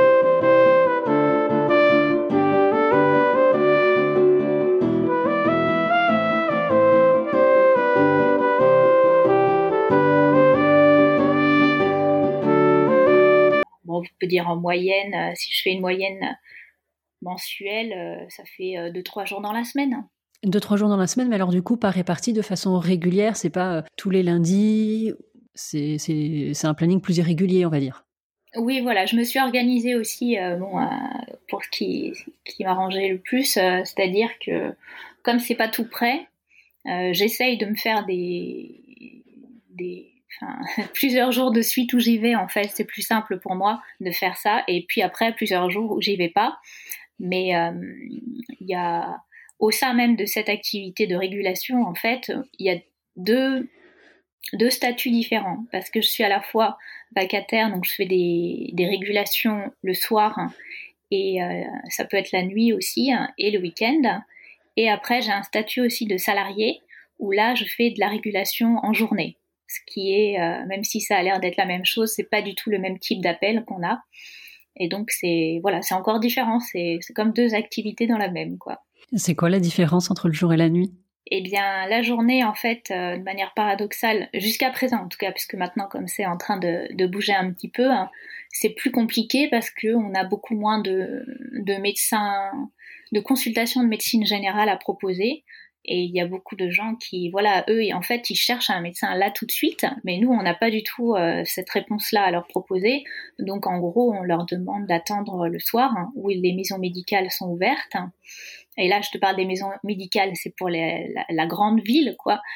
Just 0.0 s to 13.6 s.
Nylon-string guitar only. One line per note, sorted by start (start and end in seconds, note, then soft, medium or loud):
0.01 0.21 G3 soft
0.01 0.22 C4 soft
0.01 0.21 E4 soft
0.21 0.41 E3 medium
0.21 0.40 G3 medium
0.21 0.40 C4 soft
0.21 0.40 E4 soft
0.41 0.65 C3 medium
0.41 0.64 E3 medium
0.41 0.64 G3 medium
0.41 0.64 C4 medium
0.41 0.64 E4 medium
0.65 0.85 E3 soft
0.65 0.85 G3 medium
0.65 0.85 C4 medium
0.65 0.84 E4 medium
0.85 1.05 G3 soft
0.85 1.06 C4 soft
0.85 1.05 E4 soft
1.05 1.28 D3 medium
1.05 1.28 A3 medium
1.05 1.28 D4 medium
1.05 1.27 F4 medium
1.28 1.48 A3 soft
1.28 1.49 D4 soft
1.28 1.48 F4 soft
1.49 1.68 D3 medium
1.49 1.68 A3 medium
1.49 1.67 D4 medium
1.49 1.67 F4 medium
1.68 1.88 D3 medium
1.68 1.88 A3 medium
1.68 1.89 D4 medium
1.68 1.89 F4 medium
1.89 2.10 D3 medium
1.89 2.10 A3 medium
1.89 2.09 D4 medium
1.89 2.08 F4 medium
2.09 2.30 A3 soft
2.09 2.29 D4 soft
2.09 2.30 F4 soft
2.30 2.52 G2 medium
2.30 2.52 D3 medium
2.30 2.52 G3 medium
2.30 2.52 B3 medium
2.30 2.52 D4 medium
2.30 2.51 G4 medium
2.52 2.70 G3 soft
2.52 2.71 B3 soft
2.52 2.71 D4 soft
2.52 2.72 G4 soft
2.72 2.92 G3 medium
2.72 2.92 B3 medium
2.72 2.91 D4 medium
2.72 2.90 G4 medium
2.92 3.15 G2 medium
2.92 3.15 D3 medium
2.92 3.13 G3 medium
2.92 3.13 B3 medium
2.92 3.13 D4 medium
2.92 3.14 G4 medium
3.14 3.33 G3 medium
3.14 3.32 B3 medium
3.14 3.32 D4 medium
3.14 3.32 G4 medium
3.33 3.52 G3 soft
3.33 3.52 B3 soft
3.33 3.53 D4 soft
3.33 3.53 G4 soft
3.52 3.76 D3 medium
3.52 3.76 A3 medium
3.52 3.75 C4 medium
3.52 3.74 F#4 medium
3.75 3.95 A3 soft
3.75 3.95 C4 soft
3.75 3.96 F#4 soft
3.95 4.15 D3 soft
3.95 4.15 A3 medium
3.95 4.15 C4 medium
3.95 4.14 F#4 medium
4.15 4.38 D3 medium
4.15 4.38 A3 medium
4.15 4.39 C4 medium
4.15 4.39 F#4 medium
4.39 4.60 D3 medium
4.39 4.60 A3 medium
4.39 4.59 C4 medium
4.39 4.58 F#4 medium
4.60 4.81 A3 soft
4.60 4.81 C4 soft
4.60 4.81 F#4 soft
4.81 5.04 E2 medium
4.81 5.04 B2 medium
4.81 5.03 E3 medium
4.81 5.03 G#3 medium
4.81 5.02 B3 medium
4.81 5.02 E4 medium
5.03 5.22 E3 soft
5.03 5.23 G#3 soft
5.03 5.24 B3 soft
5.03 5.24 E4 soft
5.24 5.44 E3 medium
5.24 5.43 G#3 medium
5.24 5.43 B3 medium
5.24 5.43 E4 medium
5.44 5.68 E2 medium
5.44 5.68 B2 medium
5.44 5.66 E3 medium
5.44 5.67 G#3 medium
5.44 5.67 B3 medium
5.44 5.67 E4 medium
5.67 5.87 E3 medium
5.67 5.87 G#3 soft
5.67 5.86 B3 medium
5.67 5.85 E4 medium
5.86 6.07 E3 soft
5.86 6.08 G#3 soft
5.86 6.08 B3 soft
5.86 6.07 E4 soft
6.08 6.31 A2 medium
6.08 6.31 E3 medium
6.08 6.31 A3 medium
6.08 6.30 C4 medium
6.08 6.29 E4 medium
6.30 6.49 A3 soft
6.30 6.50 C4 soft
6.30 6.50 E4 medium
6.50 6.69 E3 medium
6.50 6.69 A3 medium
6.50 6.69 C4 medium
6.50 6.68 E4 medium
6.70 6.93 A2 medium
6.70 6.90 E3 medium
6.70 6.91 A3 medium
6.70 6.91 C4 medium
6.70 6.92 E4 medium
6.92 7.12 E3 medium
6.92 7.13 A3 medium
6.92 7.13 C4 medium
6.92 7.12 E4 medium
7.14 7.32 A3 soft
7.14 7.31 C4 soft
7.14 7.32 E4 soft
7.33 7.55 G3 medium
7.33 7.55 C4 medium
7.33 7.54 E4 medium
7.33 7.53 G4 medium
7.54 7.75 C4 soft
7.54 7.76 E4 soft
7.54 7.75 G4 soft
7.76 7.96 G3 medium
7.76 7.96 C4 soft
7.76 7.96 E4 medium
7.76 7.94 G4 medium
7.96 8.19 G2 medium
7.96 8.19 D3 medium
7.96 8.18 G3 medium
7.96 8.18 B3 medium
7.96 8.19 D4 medium
7.96 8.18 G4 medium
8.19 8.39 G3 medium
8.19 8.39 B3 medium
8.19 8.39 D4 medium
8.19 8.39 G4 medium
8.40 8.59 G3 soft
8.40 8.60 B3 soft
8.40 8.60 D4 soft
8.40 8.60 G4 soft
8.60 8.82 C3 medium
8.60 8.83 E3 medium
8.60 8.83 G3 medium
8.60 8.83 E4 medium
8.60 8.82 G4 medium
8.83 9.02 G3 soft
8.83 9.03 E4 soft
8.83 9.03 G4 medium
9.03 9.24 E3 soft
9.03 9.24 G3 soft
9.03 9.23 E4 medium
9.03 9.23 G4 medium
9.24 9.48 C3 medium
9.24 9.45 E3 medium
9.24 9.46 G3 medium
9.24 9.47 E4 medium
9.24 9.47 G4 medium
9.47 9.68 E3 medium
9.47 9.68 G3 medium
9.47 9.69 E4 medium
9.47 9.68 G4 medium
9.69 9.89 G3 soft
9.69 9.90 E4 soft
9.69 9.89 G4 soft
9.90 10.34 G2 medium
9.90 10.54 D3 medium
9.90 10.32 G3 medium
9.90 10.33 B3 medium
9.90 10.34 D4 medium
9.90 10.34 G4 medium
10.33 10.53 G3 soft
10.33 10.53 B3 medium
10.33 10.52 D4 medium
10.33 10.52 G4 medium
10.53 10.98 G2 soft
10.53 11.17 D3 medium
10.53 10.98 G3 medium
10.53 10.98 B3 medium
10.53 10.98 D4 medium
10.53 10.96 G4 medium
10.98 11.17 G3 soft
10.98 11.17 B3 soft
10.98 11.17 D4 soft
10.98 11.17 G4 soft
11.17 11.61 G2 medium
11.17 11.80 D3 medium
11.17 11.59 G3 medium
11.17 11.60 B3 medium
11.17 11.61 D4 medium
11.17 11.61 G4 medium
11.60 11.79 G3 medium
11.60 11.79 B3 medium
11.60 11.78 D4 medium
11.60 11.79 G4 medium
11.80 12.24 G2 medium
11.80 12.41 D3 medium
11.80 12.23 G3 medium
11.80 12.23 B3 medium
11.80 12.23 D4 medium
11.80 12.22 G4 medium
12.23 12.42 G3 soft
12.23 12.42 B3 medium
12.23 12.42 D4 medium
12.23 12.43 G4 medium
12.42 12.86 D3 medium
12.42 12.85 F#3 medium
12.42 12.85 A3 medium
12.42 12.86 D4 medium
12.42 12.86 F#4 medium
12.86 13.06 F#3 medium
12.86 13.05 A3 medium
12.86 13.05 D4 medium
12.86 13.05 F#4 medium
13.06 13.51 D3 medium
13.06 13.51 F#3 medium
13.06 13.50 A3 medium
13.06 13.50 D4 medium
13.06 13.49 F#4 medium
13.51 13.63 A3 soft
13.51 13.63 D4 soft
13.51 13.63 F#4 soft